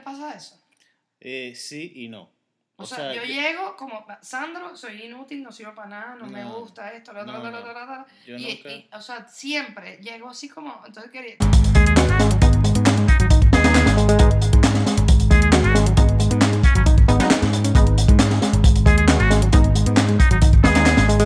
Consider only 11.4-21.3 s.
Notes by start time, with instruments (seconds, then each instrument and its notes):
Already playing: reed electric piano G#3
11.42 picked electric bass G#1, closed hi-hat
11.53 kick, closed hi-hat
11.64 closed hi-hat
11.75 picked electric bass D#2, reed electric piano G#3, muted trumpet G#4, kick, closed hi-hat
11.86 muted trumpet G#4, closed hi-hat
11.97 synth stab G#3 B3 F#4, snare, clap, closed hi-hat
12.09 picked electric bass G#1, muted trumpet F#4, closed hi-hat
12.19 reed electric piano G#3, snare, closed hi-hat
12.31 reed electric piano F#3, closed hi-hat
12.42 picked electric bass G#1, synth stab G#3 B3 D#4, kick, closed hi-hat
12.53 closed hi-hat
12.64 reed electric piano G#3, closed hi-hat
12.75 picked electric bass G#2, reed electric piano B3, closed hi-hat
12.86 snare, clap, closed hi-hat
12.98 reed electric piano G#3, closed hi-hat
13.08 muted trumpet D#4, kick, closed hi-hat
13.20 picked electric bass G#1, reed electric piano F#3, muted trumpet D#4, closed hi-hat
13.30 reed electric piano D#4, kick, closed hi-hat
13.42 kick, closed hi-hat
13.53 picked electric bass D#2, synth stab G#3 B3 D#4, muted trumpet G#4, snare, closed hi-hat
13.64 synth stab G#3 B3 D#4, snare, closed hi-hat
13.75 reed electric piano B3, snare, clap, closed hi-hat
13.86 picked electric bass G#1, reed electric piano G#3, snare, closed hi-hat
13.97 reed electric piano G#3, closed hi-hat
14.09 reed electric piano G#3, closed hi-hat
14.19 picked electric bass G#1, synth stab G#3 B3 D#4, reed electric piano G#3, kick, closed hi-hat
14.31 closed hi-hat
14.42 closed hi-hat
14.53 picked electric bass G#2, reed electric piano G#3, kick, closed hi-hat
14.64 snare, clap, closed hi-hat
14.75 snare, closed hi-hat
14.86 reed electric piano G#3, snare, closed hi-hat
14.98 picked electric bass G#1, closed hi-hat
15.08 kick, closed hi-hat
15.20 closed hi-hat
15.31 picked electric bass D#2, reed electric piano G#3, muted trumpet G#4, kick, closed hi-hat
15.42 muted trumpet G#4, closed hi-hat
15.52 synth stab G#3 B3 F#4, snare, clap, closed hi-hat
15.64 picked electric bass G#1, muted trumpet F#4, closed hi-hat
15.75 reed electric piano G#3, snare, closed hi-hat
15.86 reed electric piano F#3, closed hi-hat
15.97 picked electric bass G#1, synth stab G#3 B3 D#4, kick, closed hi-hat
16.09 closed hi-hat
16.19 reed electric piano G#3, closed hi-hat
16.31 picked electric bass G#2, reed electric piano B3, closed hi-hat
16.41 snare, clap, closed hi-hat
16.53 reed electric piano G#3, closed hi-hat
16.64 muted trumpet C#4, kick, closed hi-hat
16.75 picked electric bass G#1, reed electric piano F#3, muted trumpet C#4, closed hi-hat
16.86 reed electric piano D#4, kick, closed hi-hat
16.98 kick, closed hi-hat
17.08 picked electric bass G#1, synth stab G#3 B3 D#4, reed electric piano B3, closed hi-hat
17.20 reed electric piano F#3, synth stab G#3 B3 D#4, snare, closed hi-hat
17.30 snare, clap, closed hi-hat
17.42 picked electric bass G#2, snare, closed hi-hat
17.53 closed hi-hat
17.64 reed electric piano C#4, closed hi-hat
17.75 picked electric bass G#1, reed electric piano G#3, synth stab G#3 B3 D#4, kick, closed hi-hat
17.87 closed hi-hat
17.98 closed hi-hat
18.08 picked electric bass G#2, reed electric piano G#3, kick, closed hi-hat
18.19 snare, clap, closed hi-hat
18.31 snare, closed hi-hat
18.42 reed electric piano G#3, snare, closed hi-hat
18.53 picked electric bass G#1, closed hi-hat
18.64 kick, closed hi-hat
18.76 closed hi-hat
18.86 picked electric bass D#2, reed electric piano G#3, muted trumpet G#4, kick, closed hi-hat
18.97 muted trumpet G#4, closed hi-hat
19.08 synth stab G#3 B3 F#4, snare, clap, closed hi-hat
19.19 picked electric bass G#1, muted trumpet F#4, closed hi-hat
19.31 reed electric piano G#3, snare, closed hi-hat
19.42 reed electric piano F#3, closed hi-hat
19.53 picked electric bass G#1, synth stab G#3 B3 D#4, kick, closed hi-hat
19.64 closed hi-hat
19.75 reed electric piano G#3, closed hi-hat
19.86 picked electric bass G#2, reed electric piano B3, closed hi-hat
19.97 snare, clap, closed hi-hat
20.09 reed electric piano G#3, closed hi-hat
20.19 muted trumpet D#4, kick, closed hi-hat
20.31 picked electric bass G#1, reed electric piano F#3, muted trumpet D#4, closed hi-hat
20.42 reed electric piano D#4, kick, closed hi-hat
20.53 kick, closed hi-hat
20.64 picked electric bass D#2, synth stab G#3 B3 D#4, muted trumpet G#4, snare, closed hi-hat
20.75 synth stab G#3 B3 D#4, snare, closed hi-hat
20.86 reed electric piano B3, snare, clap, closed hi-hat
20.97 picked electric bass G#1, reed electric piano G#3, snare, closed hi-hat
21.08 reed electric piano G#3, closed hi-hat
21.20 reed electric piano G#3, closed hi-hat